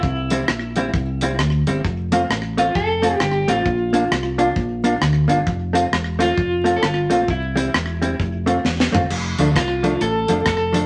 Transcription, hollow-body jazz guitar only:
X:1
M:4/4
L:1/16
Q:"Swing" 1/4=132
K:F
V:1 name="Hollow-body jazz guitar"
z2 [G,CE] z3 [G,CE] z3 [G,CE] z3 [G,CE] z | z2 [A,CF] z3 [A,CF] z3 [A,CF] z3 [A,CF] z | z2 [B,DF] z3 [B,DF] z3 [B,DF] z3 [B,DF] z | z2 [A,CF] z3 [A,CF] z3 [A,CF] z3 [A,CF] z |
z2 [G,CE] z3 [G,CE] z3 [A,CF] z3 [A,CF] z | z2 [F,A,D] z3 [F,A,D] z3 [F,A,D] z3 [F,A,D] z |]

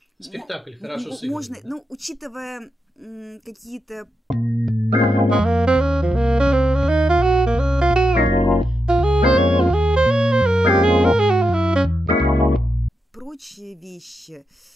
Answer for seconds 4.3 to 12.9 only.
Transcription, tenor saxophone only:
X:1
M:4/4
L:1/8
Q:"Swing" 1/4=167
K:Bbm
V:1 name="Tenor saxophone"
z4 z A, B, C | D F, B, D C D E F | G B, D F G2 z2 | z F A c d F A c |
d c B =G A B (3A _G F | _F D z6 |]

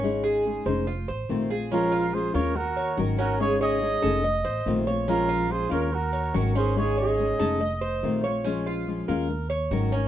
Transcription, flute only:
X:1
M:4/4
L:1/8
Q:1/4=142
K:Bbm
V:1 name="Flute"
z8 | F2 A B G2 z G | A A3 z4 | F2 A B G2 z A |
A A3 z4 | z8 |]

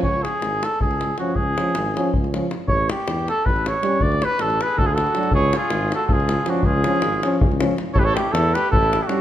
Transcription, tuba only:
X:1
M:7/8
L:1/8
Q:1/4=159
K:none
V:1 name="Tuba" clef=bass
^C,,2 ^G,,,2 C,,3 | ^C,,2 ^G,,,2 C,,3 | A,,,2 E,,2 A,,,3 | D,,2 A,,,2 D,,3 |
^C,,2 ^G,,,2 C,,3 | ^C,,2 ^G,,,2 C,,3 | A,,,2 E,,2 A,,,3 |]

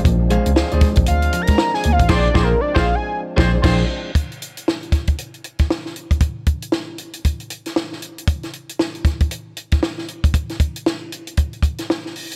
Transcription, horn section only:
X:1
M:4/4
L:1/16
Q:"Swing 16ths" 1/4=116
K:Bbmix
V:1 name="Horn section"
z16 | [CFAc]2 [CFAc]2 z [CFAc]2 z3 [CFAc]2 [CFAc]2 z2 | z16 | z16 |
z16 | z16 |]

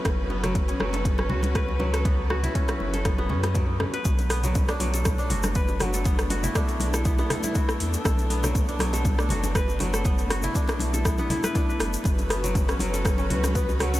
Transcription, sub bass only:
X:1
M:4/4
L:1/8
Q:"Swing 16ths" 1/4=120
K:Bm
V:1 name="Sub bass" clef=bass
F,,,3 F,,,2 C,,3- | C,,2 z F,,,2 F,,2 z | B,,,3 B,,,2 F,,,3- | F,,,2 z B,,,2 z2 E,, |
B,,,3 B,,,2 F,,,3- | F,,,2 z B,,,2 z2 F,,, | F,,,3 F,,,2 C,,3 |]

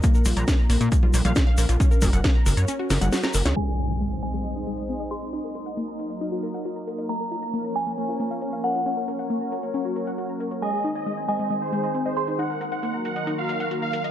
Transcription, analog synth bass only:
X:1
M:4/4
L:1/16
Q:1/4=136
K:Abmix
V:1 name="Analog synth bass" clef=bass
z2 B,,, B,,, z2 B,,, B,, z2 B,,, B,,, z2 B,,, B,,, | z2 G,,, G,,, z2 G,,, G,, z2 G,,, G,,, z2 G,,, D,, | z16 | z16 |
z16 | z16 | z16 | z16 |]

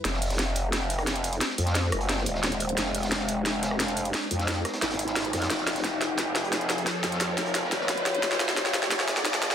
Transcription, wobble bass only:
X:1
M:4/4
L:1/8
Q:1/4=176
K:Fm
V:1 name="Wobble bass" clef=bass
F,,,8 | z F,,2 _G,,,2 E,,,3 | F,,,8 | z F,,2 z A,,,3 F,, |
F,,,8 | z F,,2 F,,,2 E,,,3 | F,,,8 |]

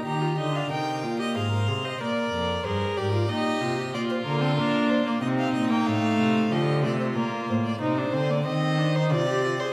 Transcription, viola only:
X:1
M:3/4
L:1/16
Q:1/4=93
K:Eb
V:1 name="Viola"
G F E D E2 F G A B A c | B4 A2 G F E2 F G | F2 B, C D3 B, C3 B, | =A,4 F,2 A,2 B,4 |
[K:Cm] E D C B, C2 D E F G F A |]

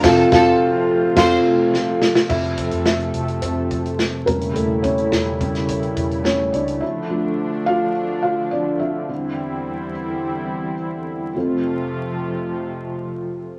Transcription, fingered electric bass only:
X:1
M:4/4
L:1/16
Q:1/4=106
K:F
V:1 name="Fingered electric bass" clef=bass
F,,,2 F,,,2 z4 F,,,2 z6 | F,,,3 F,,,3 F,,,2 F,,,6 E,,,2 | E,,,4 E,,,6 E,,,4 ^C,,2 | z16 |
z16 | z16 |]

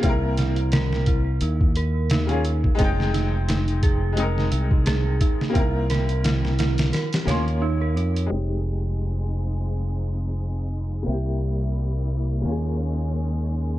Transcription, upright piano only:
X:1
M:4/4
L:1/16
Q:"Swing 16ths" 1/4=87
K:Fm
V:1 name="Upright piano"
[B,C=EB]8 z4 z [B,DFA] z2 | [A,CEg]8 [A,CEB]8 | [B,C=EB]8 z2 [B,DFc']2 z4 | [A,CEG]16 |
[B,C=EG]8 [B,DFA]8 |]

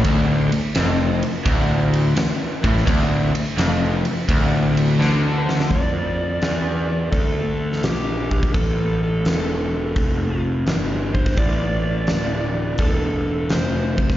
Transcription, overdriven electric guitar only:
X:1
M:4/4
L:1/8
Q:"Swing" 1/4=85
K:Dm
V:1 name="Overdriven electric guitar" clef=bass
D,, z F,, z D,,2 z A,, | D,, z F,, z D,,2 D,2 | z8 | z8 |
z8 |]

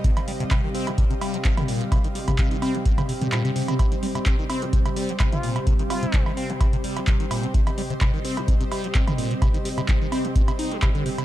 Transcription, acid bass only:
X:1
M:4/4
L:1/16
Q:"Swing 16ths" 1/4=128
K:Cm
V:1 name="Acid bass" clef=bass
C, E, G, C, C, E, C C, C, C, G, F, C, E, B,, C, | C, E, G, C, C, E, C C, C, C, C, C, B,, C, C, C | C, E, G, C, C, E, C C, C, C, G, F, C, E, B,, C, | C, E, G, C, C, E, C C, C, C, G, F, C, E, B,, C, |
C, E, G, C, C, E, C C, C, C, G, F, C, E, B,, C, | C, E, G, C, C, E, C C, C, C, E G, C, D, C, C, |]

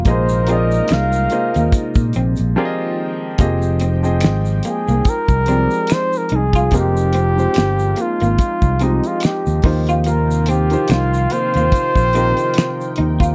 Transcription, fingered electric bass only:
X:1
M:4/4
L:1/16
Q:"Swing 16ths" 1/4=72
K:Fm
V:1 name="Fingered electric bass" clef=bass
B,,,4 C,,2 z E,, z B,, B,,, B,,, z4 | F,,,4 A,,,2 z C,, z C,,2 z3 C,,2 | F,,,4 G,,,2 z A,,, z C,,2 z2 E,, E,,2- | E,,4 C,,2 z E,, z B,,,2 z3 E,,2 |]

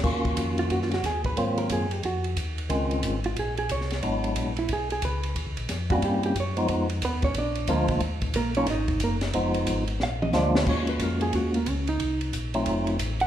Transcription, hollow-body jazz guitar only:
X:1
M:4/4
L:1/8
Q:"Swing" 1/4=181
K:Ebm
V:1 name="Hollow-body jazz guitar"
z3 F (3G F G A c | =c B A =G _G2 z2 | z3 F A A d2 | z3 =E ^G G =B2 |
z3 G =G G d2 | z2 [Cc] [Dd] [=D=d]2 [B,B] z | z2 [B,B] [Dd] [Ee]2 [B,B] z | z4 f e =d c |
d c B A G B, D E- | E z6 g |]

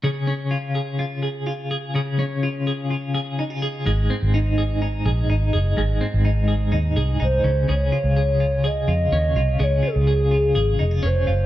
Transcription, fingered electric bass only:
X:1
M:4/4
L:1/16
Q:1/4=126
K:Db
V:1 name="Fingered electric bass" clef=bass
z16 | z16 | A,,,2 z A,,,6- A,,, B,,,2 A,,,2 G,,,2 | A,,,2 z A,,,4- A,,, E,,2 C,,2 C,,2 D,,2 |
D,,2 z D,,6- D,, F,,2 E,,2 C,,2 | D,,2 z D,,4- D,, A,,,2 F,,,2 F,,,2 G,,,2 |]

